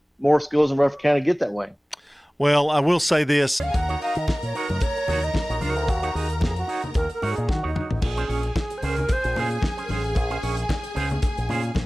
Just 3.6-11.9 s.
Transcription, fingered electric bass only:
3.63 3.72 D2 medium
3.74 3.95 D#2 loud
4.17 4.25 D#3 loud
4.43 4.52 A#2 medium
4.70 4.79 F#2 medium
5.08 5.29 D#2 medium
5.50 5.59 A#1 medium
5.61 5.76 C#2 loud
5.76 5.88 D2 medium
5.88 6.09 D#2 loud
6.15 6.42 D#2 loud
6.42 6.62 F2 loud
6.95 7.07 D#2 loud
7.23 7.34 G#2 medium
7.38 7.47 A#2 loud
7.49 7.60 D#3 loud
7.64 7.73 D#2 medium
7.91 8.00 A1 loud
8.03 8.23 A#1 loud
8.29 8.49 A#1 loud
8.83 9.03 C#2 loud
9.25 9.33 A#1 loud
9.36 9.56 A#2 loud
9.90 10.16 A1 medium
10.16 10.36 A#1 loud
10.43 10.63 A#1 loud
10.96 11.17 C#2 loud
11.38 11.47 A#1 loud
11.50 11.70 A#2 loud
11.76 11.85 A#1 loud

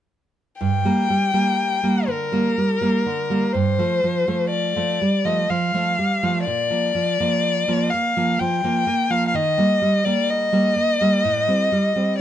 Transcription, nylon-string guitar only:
0.61 0.85 G2 soft
0.85 1.08 G3 soft
0.85 1.08 A#3 soft
1.10 1.32 G3 soft
1.34 1.80 G3 soft
1.34 1.80 A#3 soft
1.83 2.06 G3 soft
1.83 2.06 A#3 soft
2.08 2.47 D3 soft
2.32 2.54 G3 soft
2.32 2.55 A#3 soft
2.58 2.80 G3 soft
2.81 3.03 G3 soft
2.81 3.04 A#3 soft
3.06 3.45 D3 soft
3.30 3.52 G3 soft
3.30 3.53 A#3 soft
3.54 3.78 G2 soft
3.79 4.01 F3 soft
3.79 4.01 A3 soft
4.03 4.27 F3 soft
4.28 4.73 F3 soft
4.28 4.73 A3 soft
4.76 4.99 F3 soft
4.76 4.99 A3 soft
5.01 5.41 G3 soft
5.25 5.47 F3 soft
5.25 5.48 A3 soft
5.50 5.73 F3 soft
5.74 5.96 F3 soft
5.74 5.96 A3 soft
5.99 6.37 G3 soft
6.23 6.44 F3 soft
6.23 6.44 A3 soft
6.47 6.70 A#2 soft
6.70 6.92 F3 soft
6.70 6.92 A#3 soft
6.95 7.19 F3 soft
7.20 7.64 F3 soft
7.20 7.64 A#3 soft
7.68 7.90 F3 soft
7.68 7.90 A#3 soft
7.94 8.16 A#3 soft
8.17 8.38 F3 soft
8.17 8.38 A#3 soft
8.41 8.63 F3 soft
8.64 8.85 F3 soft
8.64 8.86 A#3 soft
8.87 9.09 A#3 soft
9.10 9.32 F3 soft
9.10 9.32 A#3 soft
9.34 9.58 D#3 soft
9.58 9.79 G3 soft
9.58 9.80 A#3 soft
9.81 10.04 G3 soft
10.06 10.49 G3 soft
10.06 10.49 A#3 soft
10.52 10.74 G3 soft
10.52 10.74 A#3 soft
10.76 11.00 A#3 soft
11.01 11.22 G3 soft
11.01 11.22 A#3 soft
11.24 11.47 A2 soft
11.48 11.69 G3 soft
11.48 11.70 C4 soft
11.72 11.95 G3 soft
11.96 12.17 G3 soft
11.96 12.17 C4 soft

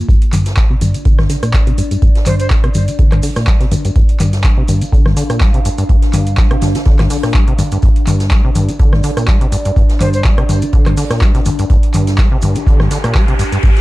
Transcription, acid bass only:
0.09 0.16 G2 medium
0.33 0.59 G2 medium
0.57 0.68 G3 medium
0.70 0.76 C3 medium
0.81 0.96 G2 medium
0.94 0.98 F3 medium
1.05 1.20 D3 medium
1.19 1.28 G2 loud
1.30 1.37 D3 medium
1.43 1.55 A#2 medium
1.54 1.65 G3 medium
1.67 1.73 C3 medium
1.78 1.82 G2 medium
1.91 1.97 G2 medium
2.02 2.09 G2 medium
2.26 2.52 G2 medium
2.51 2.61 G3 medium
2.64 2.70 C3 medium
2.75 2.89 G2 medium
2.88 2.92 F3 medium
2.99 3.14 D3 medium
3.12 3.21 G2 loud
3.23 3.30 D3 medium
3.36 3.49 A#2 medium
3.47 3.58 G3 medium
3.60 3.67 C3 medium
3.72 3.76 G2 medium
3.85 3.91 G2 medium
3.96 4.03 G2 medium
4.20 4.46 G2 medium
4.44 4.55 G3 medium
4.57 4.63 C3 medium
4.68 4.83 G2 medium
4.82 4.85 F3 medium
4.93 5.07 D3 medium
5.06 5.15 G2 loud
5.17 5.24 D3 medium
5.30 5.42 A#2 medium
5.41 5.52 G3 medium
5.54 5.60 C3 medium
5.65 5.69 G2 medium
5.78 5.84 G2 medium
5.89 5.97 G2 medium
6.14 6.39 G2 medium
6.38 6.49 G3 medium
6.51 6.57 C3 medium
6.62 6.77 G2 medium
6.75 6.79 F3 medium
6.86 7.01 D3 medium
6.99 7.08 G2 loud
7.10 7.18 D3 medium
7.23 7.36 A#2 medium
7.34 7.45 G3 medium
7.48 7.54 C3 medium
7.59 7.63 G2 medium
7.72 7.78 G2 medium
7.83 7.90 G2 medium
8.07 8.33 G2 medium
8.31 8.42 G3 medium
8.44 8.50 C3 medium
8.55 8.70 G2 medium
8.69 8.72 F3 medium
8.80 8.94 D3 medium
8.93 9.02 G2 loud
9.04 9.11 D3 medium
9.17 9.30 A#2 medium
9.28 9.39 G3 medium
9.41 9.47 C3 medium
9.52 9.57 G2 medium
9.65 9.71 G2 medium
9.76 9.84 G2 medium
10.01 10.26 G2 medium
10.25 10.36 G3 medium
10.38 10.44 C3 medium
10.49 10.64 G2 medium
10.62 10.66 F3 medium
10.73 10.88 D3 medium
10.86 10.95 G2 loud
10.97 11.05 D3 medium
11.11 11.23 A#2 medium
11.22 11.32 G3 medium
11.35 11.41 C3 medium
11.46 11.50 G2 medium
11.59 11.65 G2 medium
11.70 11.77 G2 medium
11.94 12.20 G2 medium
12.18 12.29 G3 medium
12.32 12.38 C3 medium
12.43 12.57 G2 medium
12.56 12.59 F3 medium
12.67 12.81 D3 medium
12.80 12.89 G2 loud
12.91 12.98 D3 medium
13.04 13.17 A#2 medium
13.15 13.26 G3 medium
13.28 13.34 C3 medium
13.39 13.44 G2 medium
13.52 13.59 G2 medium
13.64 13.71 G2 medium

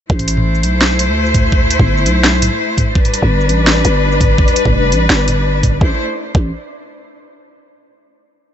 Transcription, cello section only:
0.10 2.93 A3 medium
0.10 2.93 E4 medium
0.10 2.93 C5 medium
2.95 5.78 G3 medium
2.95 5.78 D4 medium
2.95 5.78 B4 medium
5.81 5.98 A3 medium
5.81 5.98 E4 medium
5.81 5.98 C5 medium

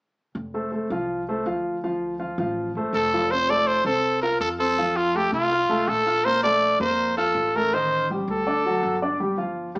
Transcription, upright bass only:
0.35 0.86 F1 medium
0.90 1.42 C2 medium
1.46 2.32 D2 medium
2.38 2.72 A1 medium
2.75 2.92 G1 medium
2.93 3.79 F1 medium
3.85 4.36 C2 medium
4.40 5.27 F2 medium
5.32 5.67 C2 medium
5.70 5.87 C2 medium
5.88 6.74 A#1 medium
6.80 7.31 F2 medium
7.35 8.22 A1 medium
8.28 8.79 D2 medium
8.83 9.69 G1 medium
9.75 9.79 D2 medium

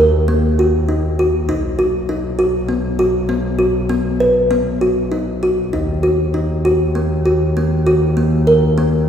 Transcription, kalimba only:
0.00 0.17 A#4 medium
0.28 0.47 A#3 medium
0.59 0.77 F#4 medium
0.89 1.07 D#4 medium
1.19 1.37 F#4 medium
1.49 1.67 D#4 medium
1.79 1.97 F#4 medium
2.09 2.27 D#4 medium
2.39 2.57 F#4 medium
2.69 2.87 B3 medium
2.99 3.17 F#4 medium
3.29 3.47 B3 medium
3.59 3.77 F#4 medium
3.89 4.08 B3 medium
4.20 4.39 B4 medium
4.51 4.69 B3 medium
4.81 5.00 F#4 medium
5.12 5.30 D#4 medium
5.43 5.61 F#4 medium
5.73 5.92 D#4 medium
6.03 6.22 F#4 medium
6.34 6.53 D#4 medium
6.65 6.84 F#4 medium
6.95 7.14 A#3 medium
7.25 7.44 F#4 medium
7.57 7.75 A#3 medium
7.87 8.05 F#4 medium
8.17 8.35 A#3 medium
8.47 8.66 A#4 medium
8.78 8.96 A#3 medium

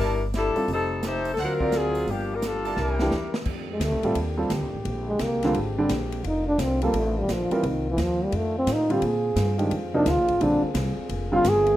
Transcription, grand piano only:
0.56 0.67 G3 medium
0.56 0.67 C4 medium
0.56 0.67 F4 medium
0.56 0.67 A4 medium
1.60 2.05 C4 medium
1.60 2.05 F4 medium
1.60 2.05 A#4 medium
1.60 2.05 D5 medium
3.01 3.11 E3 medium
3.01 3.11 A3 medium
3.01 3.12 D4 medium
3.01 3.12 G4 medium
4.04 4.15 G3 medium
4.04 4.15 C4 medium
4.04 4.15 F4 medium
4.04 4.15 A4 medium
4.37 4.49 G3 medium
4.37 4.49 C4 medium
4.37 4.49 F4 medium
4.37 4.49 A4 medium
5.44 5.55 D3 medium
5.44 5.54 G3 medium
5.44 5.55 C4 medium
5.44 5.55 F4 medium
5.78 5.89 D3 medium
5.78 5.89 G3 medium
5.78 5.89 C4 medium
5.78 5.89 D4 medium
6.83 6.93 G3 medium
6.83 6.93 C4 medium
6.83 6.94 F4 medium
6.83 6.94 A4 medium
7.51 7.62 G3 medium
7.51 7.62 C4 medium
7.51 7.62 F4 medium
7.51 7.63 A#4 medium
8.90 9.01 D3 medium
8.90 9.01 G3 medium
8.90 9.01 C4 medium
8.90 9.01 F4 medium
9.58 9.70 D#3 medium
9.58 9.70 G#3 medium
9.58 9.70 D4 medium
9.58 9.70 G4 medium
9.94 10.05 C3 medium
9.94 10.05 F3 medium
9.94 10.05 A#3 medium
9.94 10.05 D#4 medium
10.41 10.62 D3 medium
10.41 10.61 G3 medium
10.41 10.62 C4 medium
10.41 10.61 F4 medium
11.32 11.43 D3 medium
11.32 11.43 G3 medium
11.32 11.44 C4 medium
11.32 11.44 F4 medium

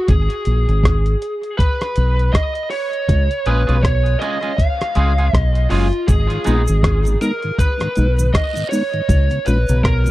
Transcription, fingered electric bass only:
0.09 0.28 G#1 loud
0.47 0.65 A#1 medium
0.69 1.14 G#1 loud
1.97 2.29 B1 medium
3.09 3.28 C#2 loud
3.46 3.65 A#1 medium
3.69 4.15 B1 medium
4.97 5.29 C#2 medium
5.34 5.66 B1 medium
5.71 5.90 F#1 medium
6.09 6.28 G#1 loud
6.47 6.66 A#1 medium
6.69 7.15 G#1 loud
7.98 8.30 B1 medium
9.09 9.28 C#2 loud
9.47 9.66 A#1 medium
9.69 10.11 B1 medium

